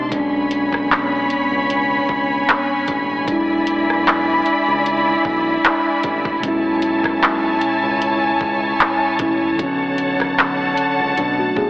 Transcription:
Already playing: C3 D#3 A3 D4 D#4 D5 C6
0.08 B2 G#3 B3 C#5 G#5
0.12 B1 C#4 D4 B5, kick, closed hi-hat
0.51 closed hi-hat
0.73 kick, cross-stick
0.92 clap
1.30 C#2, closed hi-hat
1.51 C#2
1.70 closed hi-hat
2.09 C#2, kick
2.49 clap, closed hi-hat
2.88 A1, kick, closed hi-hat
3.24 B1 G3 E4 D5 B5, kick, closed hi-hat
3.28 G#3 D4 E4
3.67 closed hi-hat
3.90 cross-stick
4.08 clap
4.46 C#2, closed hi-hat
4.68 C#2
4.86 closed hi-hat
5.25 B1, kick
5.65 clap, closed hi-hat
6.03 A1, kick, closed hi-hat
6.25 kick
6.40 B1 B2 G#3 G#5 A5, kick, closed hi-hat
6.44 C#4 C#5
6.48 E4
6.82 closed hi-hat
7.04 kick, cross-stick
7.23 clap
7.61 C#2, closed hi-hat
7.83 C#2
8.02 closed hi-hat
8.41 C#2, kick
8.80 clap, closed hi-hat
9.18 A1 B2 G#3 C#4, kick, closed hi-hat
9.22 E4
9.55 B1 D3 F#3 F#5 A5, kick, closed hi-hat
9.59 D3 C#4
9.98 closed hi-hat
10.20 kick, cross-stick
10.39 clap
10.77 C#2, closed hi-hat
10.99 C#2
11.17 B2 F#3 D4, closed hi-hat
11.39 A3 F#4
11.57 A2 B3 G#4, kick

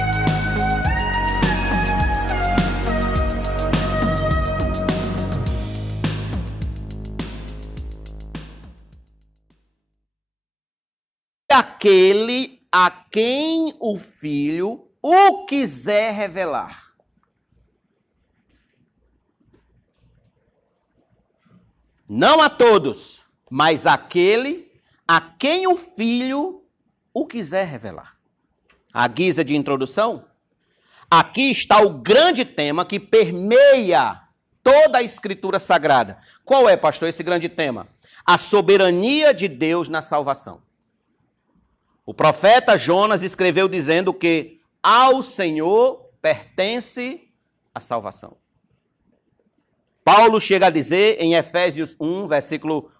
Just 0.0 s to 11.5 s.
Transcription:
Already playing: G#1 G#3 C4 D#4 F#5
0.13 closed hi-hat, shaker
0.27 D#3, snare, closed hi-hat, shaker
0.42 closed hi-hat, shaker
0.56 G#3, open hi-hat
0.70 closed hi-hat, shaker
0.85 F#1 D#3 F#3 A#3 D#4 A#5, kick, closed hi-hat, shaker
0.99 closed hi-hat, shaker
1.14 closed hi-hat
1.28 closed hi-hat, shaker
1.42 F#3 G#5, snare, closed hi-hat, shaker
1.57 closed hi-hat, shaker
1.71 A#3, open hi-hat, mid tom
1.86 closed hi-hat, shaker
2.00 D#3, kick, closed hi-hat, shaker
2.15 closed hi-hat, shaker
2.29 F5, closed hi-hat
2.43 closed hi-hat, shaker
2.58 F#3, snare, closed hi-hat, shaker
2.72 closed hi-hat, shaker
2.87 A#3 D#5, open hi-hat
3.01 closed hi-hat, shaker
3.16 D#3, kick, closed hi-hat, shaker
3.30 closed hi-hat, shaker
3.44 D#5, closed hi-hat
3.59 closed hi-hat, shaker
3.73 F#3, snare, closed hi-hat, shaker
3.88 closed hi-hat, shaker
4.02 A#3, open hi-hat, mid tom
4.17 closed hi-hat, shaker
4.31 D#3, kick, closed hi-hat, shaker
4.45 closed hi-hat, shaker
4.60 D#3, kick, closed hi-hat, high tom
4.74 closed hi-hat, shaker
4.89 F#4, snare, closed hi-hat, mid tom, shaker
5.03 closed hi-hat, mid tom, shaker
5.18 F#3, open hi-hat
5.32 closed hi-hat, mid tom, shaker
5.46 G#1, kick, closed hi-hat, crash
5.61 closed hi-hat
5.75 closed hi-hat
5.90 closed hi-hat
6.04 snare, closed hi-hat
6.19 closed hi-hat
6.33 kick, closed hi-hat, mid tom
6.47 closed hi-hat
6.62 kick, closed hi-hat
6.76 closed hi-hat
6.91 closed hi-hat
7.05 closed hi-hat
7.19 snare, closed hi-hat
7.34 closed hi-hat
7.48 closed hi-hat
7.63 closed hi-hat
7.77 kick, closed hi-hat
7.92 closed hi-hat
8.06 closed hi-hat
8.20 closed hi-hat
8.35 snare, closed hi-hat
8.49 closed hi-hat
8.64 kick, closed hi-hat, mid tom
8.78 closed hi-hat
8.93 kick, closed hi-hat
9.07 closed hi-hat
9.21 closed hi-hat
9.36 closed hi-hat
9.50 snare, closed hi-hat
9.65 closed hi-hat
9.79 closed hi-hat
9.94 closed hi-hat

